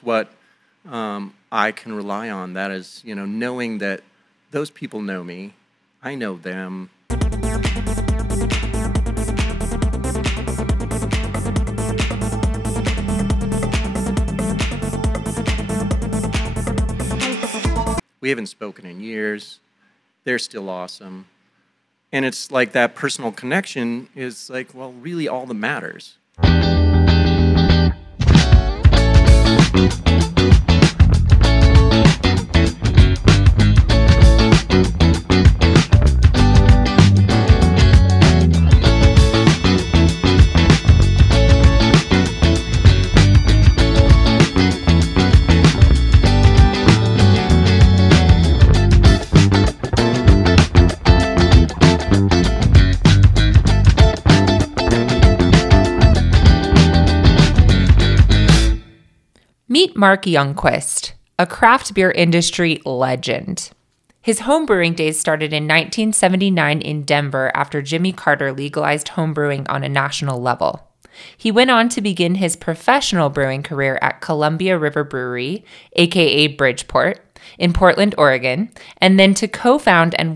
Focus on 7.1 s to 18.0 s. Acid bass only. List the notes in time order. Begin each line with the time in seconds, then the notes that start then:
7.11 A#3
7.21 A3
7.32 A3
7.43 A3
7.54 A#3
7.65 A3
7.76 A#3
7.87 A3
7.98 A3
8.08 A3
8.19 A#3
8.30 A3
8.41 A#3
8.52 A3
8.63 A3
8.74 A3
8.84 A#3
8.95 A3
9.06 A#3
9.17 A3
9.28 A3
9.39 A3
9.50 A#3
9.61 A3
9.71 A#3
9.82 A3
9.93 A3
10.04 C4
10.15 A3
10.26 A#3
10.37 A3
10.47 A3
10.58 A3
10.69 A3
10.80 A#3
10.91 A3
11.02 A3
11.13 A3
11.24 A#3
11.34 A3
11.45 A#3
11.56 A3
11.67 A3
11.78 A3
11.89 A#3
12.00 A3
12.11 A#3
12.21 A3
12.32 A3
12.43 A3
12.54 A#3
12.65 A3
12.76 A#3
12.87 A3
12.98 A3
13.08 A3
13.19 A#3
13.30 A3
13.41 A#3
13.52 A3
13.63 A3
13.74 A3
13.84 A#3
13.95 A3
14.06 A#3
14.17 A3
14.28 A3
14.39 A3
14.50 A#3
14.61 A3
14.71 A#3
14.82 A3
14.93 A3
15.04 A3
15.15 A#3
15.26 A3
15.37 A#3
15.47 A3
15.58 A3
15.69 A3
15.80 A#3
15.91 A3
16.02 A#3
16.13 A3
16.24 A3
16.34 A3
16.45 A#3
16.56 A3
16.67 A#3
16.78 A3
16.89 A3
17.00 A3
17.10 A3
17.21 C4
17.32 G3
17.43 A#3
17.54 A3
17.65 A3
17.76 A#3
17.87 A3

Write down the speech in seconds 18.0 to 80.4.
We haven't spoken in years. They're still awesome. And it's like that personal connection is like, well, really all that matters. Mark Youngquist, a craft beer industry legend. His homebrewing days started in 1979 in Denver after Jimmy Carter legalized homebrewing on a national level. He went on to begin his professional brewing career at Columbia River Brewery, aka Bridgeport, in Portland, Oregon, and then to co found and